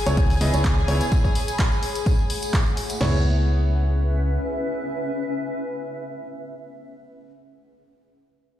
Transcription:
Already playing: G#4 C#5 G#5 B5, sub drop
0.06 C#2 B3 E4 G#4 C#5, closed hi-hat, tambourine
0.17 kick, closed hi-hat, tambourine
0.30 open hi-hat, tambourine
0.41 C#2 B3 E4 G#4 D#5, open hi-hat
0.54 C#2 B3 E4 G#4 C#5, closed hi-hat, tambourine
0.65 kick, clap, closed hi-hat
0.78 tambourine
0.88 C#2 B3 E4 G#4 C#5, open hi-hat
1.01 closed hi-hat, tambourine
1.12 kick, closed hi-hat, tambourine
1.25 kick, tambourine
1.34 A3, open hi-hat
1.48 closed hi-hat, tambourine
1.59 kick, clap, closed hi-hat, tambourine
1.72 tambourine
1.83 F#5, open hi-hat
1.95 closed hi-hat, tambourine
2.06 kick, closed hi-hat, tambourine
2.19 tambourine
2.30 open hi-hat
2.42 closed hi-hat, tambourine
2.53 kick, clap, closed hi-hat
2.66 tambourine
2.77 open hi-hat
2.90 closed hi-hat, tambourine
3.01 C#2 B3 C#4 E4 G#4 C#5, snare, floor tom, crash
3.08 B4
3.16 E5

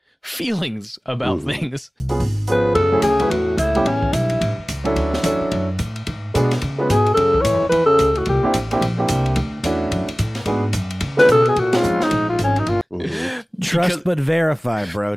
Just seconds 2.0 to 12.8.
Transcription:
Already playing: C2
2.09 B3 C#4 F4 G#4, open hi-hat
2.20 G#1, kick, open hi-hat
2.47 F3 B3 C#4 F4 G#4, closed hi-hat
2.51 B4
2.75 F#2 A4, kick, ride
2.79 C#3
2.92 F#3 A3 C#4 E4 G#4
3.02 D2 C#3 G#4, kick, hi-hat pedal, ride
3.19 F#3 A3 C#4 E4 B4, ride
3.30 E2 A2 F#4, kick, ride
3.57 C#2 E4, kick, hi-hat pedal, ride
3.61 A2
3.75 G3 B3 C#4 E4 G4, ride
3.85 A1 E2 C#4, kick, ride
4.02 kick
4.13 B1 G2 E4, hi-hat pedal, ride
4.30 ride
4.41 A1, kick, ride
4.58 muted upright bass stroke
4.68 C#2, kick, hi-hat pedal, ride
4.84 F#3 C#4 D4 E4 A4, ride
4.96 D2, kick, ride
5.13 snare
5.23 E2 F#3 C#4 D4 E4 A4, kick, hi-hat pedal, ride
5.40 muted upright bass stroke
5.51 F#2, kick, ride
5.79 A2, kick, hi-hat pedal, ride
5.96 ride
6.07 G#2, kick, ride
6.34 B2 G#3 B3 D4 F#4 G#4, kick, hi-hat pedal, ride
6.51 snare, ride
6.61 C#3, kick, ride
6.78 G#3 B3 C#4 F4 B4
6.90 G#2 B2 G#4, kick, hi-hat pedal, ride
7.06 ride
7.15 F#2 C#3 A4, kick, ride
7.34 kick
7.41 A2 E3 C#5, kick, hi-hat pedal, ride
7.54 F#2
7.63 E2
7.70 E2 E3 B4, kick, ride
7.86 C#3 A4
7.99 C#2, kick, hi-hat pedal, ride
8.15 A2 F#4, ride
8.25 C2 A#2 G4, kick, ride
8.43 A#3 C4 D4 E4 G4, muted upright bass stroke
8.54 A1, kick, hi-hat pedal, ride
8.71 A#3 C4 D4 E4 G4, ride
8.81 A#1, kick, ride
8.98 A#3 C4 D4 E4 G4
9.08 C2, kick, hi-hat pedal, ride
9.26 ride
9.36 D2, kick, ride
9.63 E2 A3 C#4 D4 E4 F#4, kick, hi-hat pedal, ride
9.91 F#2, kick, ride
10.08 muted upright bass stroke, ride
10.19 A2, kick, hi-hat pedal, ride
10.35 snare, ride
10.46 G#2 G#3 B3 D4 F#4 G#4, kick, ride
10.73 F#2, kick, hi-hat pedal, ride
10.90 ride
11.01 C#3, kick, ride
11.17 D3 G#3 B3 C#4 F4 B4, snare
11.28 B2 C#3 A4, kick, hi-hat pedal, ride
11.45 B2 G#4, ride
11.56 A#2 F#4, kick, ride
11.73 G#2 G#3 C4 C#4 F4, snare, ride
11.83 F2, hi-hat pedal
12.00 G#2 D#4, muted upright bass stroke, snare
12.11 A#1, kick, ride
12.29 G#2 F4
12.39 G#1 F2, kick, hi-hat pedal, ride
12.44 C#4
12.56 F#2 D#4, ride
12.66 G1 A#2 F4, kick, ride

